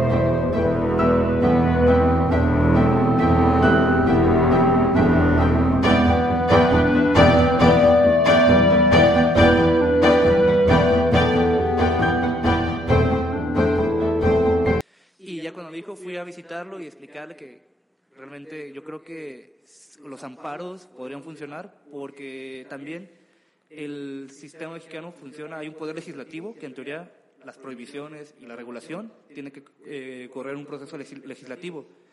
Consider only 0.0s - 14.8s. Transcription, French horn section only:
0, 0, Header, 1, 2, 480
1, 0, Start_track
1, 0, Key_signature, 1, "minor"
1, 0, Tempo, 882353
1, 1257, Time_signature, 4, 2, 24, 8
1, 8055, End_track
2, 0, Start_track
2, 0, Title_t, "French horn section"
2, 0, Program_c, 0, 60
2, 0, Note_on_c, 0, 72, 107
2, 272, Note_off_c, 0, 72, 0
2, 291, Note_on_c, 0, 71, 109
2, 1245, Note_on_c, 0, 69, 98
2, 1254, Note_off_c, 0, 71, 0
2, 1956, Note_off_c, 0, 69, 0
2, 1979, Note_on_c, 0, 67, 101
2, 2938, Note_off_c, 0, 67, 0
2, 3170, Note_on_c, 0, 71, 117
2, 4111, Note_off_c, 0, 71, 0
2, 4129, Note_on_c, 0, 74, 122
2, 5089, Note_on_c, 0, 71, 113
2, 5093, Note_off_c, 0, 74, 0
2, 6050, Note_on_c, 0, 69, 103
2, 6053, Note_off_c, 0, 71, 0
2, 6288, Note_off_c, 0, 69, 0
2, 6292, Note_on_c, 0, 67, 84
2, 6774, Note_off_c, 0, 67, 0
2, 7251, Note_on_c, 0, 69, 89
2, 7952, Note_off_c, 0, 69, 0
2, 7977, Note_on_c, 0, 67, 78
2, 8055, Note_off_c, 0, 67, 0
2, 8055, End_track
0, 0, End_of_file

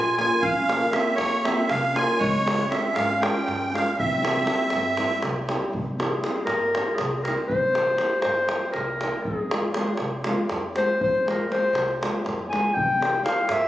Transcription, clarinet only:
0, 0, Header, 1, 2, 480
1, 0, Start_track
1, 0, Tempo, 502513
1, 424, Time_signature, 7, 3, 24, 8
1, 13059, End_track
2, 0, Start_track
2, 0, Title_t, "Clarinet"
2, 0, Program_c, 0, 71
2, 0, Note_on_c, 0, 65, 86
2, 165, Note_off_c, 0, 65, 0
2, 173, Note_on_c, 0, 65, 86
2, 398, Note_off_c, 0, 65, 0
2, 408, Note_on_c, 0, 61, 109
2, 859, Note_off_c, 0, 61, 0
2, 895, Note_on_c, 0, 60, 85
2, 1110, Note_off_c, 0, 60, 0
2, 1114, Note_on_c, 0, 58, 89
2, 1362, Note_off_c, 0, 58, 0
2, 1379, Note_on_c, 0, 60, 89
2, 1600, Note_off_c, 0, 60, 0
2, 1613, Note_on_c, 0, 61, 86
2, 1858, Note_off_c, 0, 61, 0
2, 1865, Note_on_c, 0, 65, 85
2, 2089, Note_off_c, 0, 65, 0
2, 2097, Note_on_c, 0, 56, 105
2, 2547, Note_off_c, 0, 56, 0
2, 2560, Note_on_c, 0, 60, 75
2, 2786, Note_off_c, 0, 60, 0
2, 2792, Note_on_c, 0, 61, 89
2, 3044, Note_off_c, 0, 61, 0
2, 3063, Note_on_c, 0, 61, 100
2, 3525, Note_off_c, 0, 61, 0
2, 3544, Note_on_c, 0, 61, 78
2, 3771, Note_off_c, 0, 61, 0
2, 3798, Note_on_c, 0, 60, 95
2, 4953, Note_off_c, 0, 60, 0
2, 5729, Note_on_c, 0, 68, 67
2, 6153, Note_off_c, 0, 68, 0
2, 6163, Note_on_c, 0, 70, 95
2, 6641, Note_on_c, 0, 68, 82
2, 6655, Note_off_c, 0, 70, 0
2, 6904, Note_off_c, 0, 68, 0
2, 6910, Note_on_c, 0, 70, 68
2, 7019, Note_off_c, 0, 70, 0
2, 7144, Note_on_c, 0, 72, 101
2, 7816, Note_off_c, 0, 72, 0
2, 7849, Note_on_c, 0, 72, 102
2, 8310, Note_off_c, 0, 72, 0
2, 8325, Note_on_c, 0, 70, 79
2, 8814, Note_on_c, 0, 68, 71
2, 8829, Note_off_c, 0, 70, 0
2, 9527, Note_off_c, 0, 68, 0
2, 10285, Note_on_c, 0, 72, 104
2, 10499, Note_off_c, 0, 72, 0
2, 10535, Note_on_c, 0, 72, 107
2, 10754, Note_off_c, 0, 72, 0
2, 10784, Note_on_c, 0, 70, 77
2, 10983, Note_off_c, 0, 70, 0
2, 10998, Note_on_c, 0, 72, 94
2, 11442, Note_off_c, 0, 72, 0
2, 11938, Note_on_c, 0, 80, 90
2, 12165, Note_on_c, 0, 79, 105
2, 12180, Note_off_c, 0, 80, 0
2, 12646, Note_off_c, 0, 79, 0
2, 12650, Note_on_c, 0, 77, 88
2, 12898, Note_on_c, 0, 76, 97
2, 12913, Note_off_c, 0, 77, 0
2, 13059, Note_off_c, 0, 76, 0
2, 13059, End_track
0, 0, End_of_file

